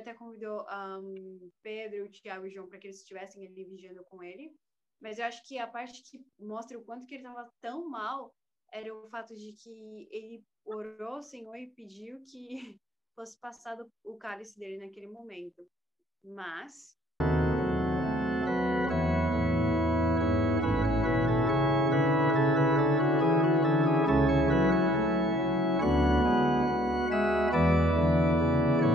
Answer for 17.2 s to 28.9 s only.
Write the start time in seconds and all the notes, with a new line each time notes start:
Already playing: D#2 D#3 C4 F#4 A4
17.59 F#3
18.03 A3
18.46 F#3 B4
18.90 E2 E3 B3 E4 C#5
19.34 A2
19.76 E2
20.20 G#2 C#5
20.62 A1 A2 C#4 E4 B4
20.84 C#5
21.05 B2 B4
21.28 A4
21.49 C#3 C#5
21.92 D3 B4
22.35 C#3 A4
22.56 B4
22.78 D3 A4
22.99 F#4
23.21 E3 G#4
23.44 F#4
23.64 D3 A4
23.86 G#4
24.08 C#2 C#3 C#4 E4 A4
24.29 C#5
24.50 F#3 B4
24.72 C#5
24.94 A3
25.38 F#3
25.82 D2 D3 B3 F#4 F#5
26.25 G#3
26.69 B3
27.11 G#3 E5
27.53 E2 E3 B3 E4 D5
27.97 D3
28.40 C#3
28.82 A2 C#5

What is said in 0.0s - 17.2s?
até convidou um, Pedro, Tiago e João para que eles estivessem ali vigiando com ele. Mas eu acho que a parte que mostra o quanto que ele estava tão mal era o fato de que ele orou ao Senhor e pediu que fosse passado o cálice dele naquele momento. Mas